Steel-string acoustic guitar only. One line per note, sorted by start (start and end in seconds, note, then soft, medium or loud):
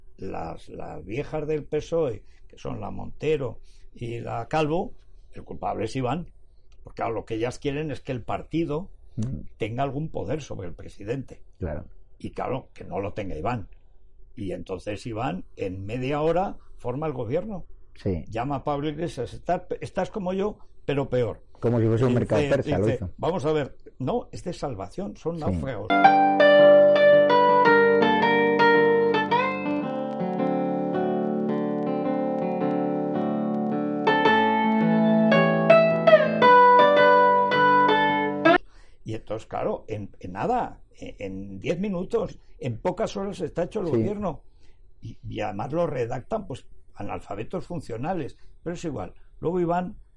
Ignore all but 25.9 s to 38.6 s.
25.90 27.65 G2 medium
25.90 26.03 D3 medium
25.90 27.66 B3 medium
25.90 26.04 D4 medium
26.04 26.58 D3 medium
26.04 27.49 D4 medium
26.59 27.11 D3 medium
26.59 27.66 F4 medium
27.12 28.19 D3 medium
27.49 27.66 D4 medium
27.66 29.82 G2 medium
27.66 28.20 D4 medium
28.01 29.82 A#3 medium
28.20 28.72 D3 medium
28.20 29.65 D4 medium
28.74 29.27 D3 medium
28.74 29.83 F4 medium
29.28 30.38 D3 medium
29.66 29.83 D4 medium
29.82 32.03 D2 medium
29.82 30.39 C4 medium
30.20 32.40 F#3 medium
30.39 31.48 D3 medium
30.39 31.85 C4 medium
30.93 31.49 A2 medium
30.93 32.02 F#4 medium
31.49 32.59 D3 medium
31.87 32.03 C4 medium
32.04 34.25 D2 medium
32.04 32.60 C4 medium
32.42 34.25 F#3 medium
32.61 33.70 D3 medium
32.61 34.06 C4 medium
33.14 33.69 A2 medium
33.14 34.23 F#4 medium
33.72 34.26 D3 medium
34.07 34.23 C4 medium
34.26 35.36 A2 medium
34.26 34.80 C#4 medium
34.64 36.44 A3 medium
34.80 36.43 E3 medium
34.80 36.43 C#4 medium
35.34 36.42 E2 medium
35.34 36.43 G4 medium
35.91 36.25 B2 medium
36.26 36.45 A2 medium
36.45 38.56 G2 medium
36.45 37.00 D4 medium
36.81 38.56 B3 medium
37.00 37.54 D3 medium
37.00 37.55 D4 medium
37.55 38.08 D3 medium
37.55 38.47 D4 medium
38.10 38.56 D3 medium
38.48 38.56 D4 medium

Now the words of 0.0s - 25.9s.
las, las viejas del PSOE, que son la Montero y la Calvo, el culpable es Iván, porque claro, lo que ellas quieren es que el partido tenga algún poder sobre el presidente. claro. Y claro, que no lo tenga Iván. Y entonces Iván, en media hora, forma el gobierno Sí, llama a Pablo Iglesias, estás, estás como yo, pero peor. como si fuese un dice- lo hizo. Vamos a ver, no, es de salvación, son Sí.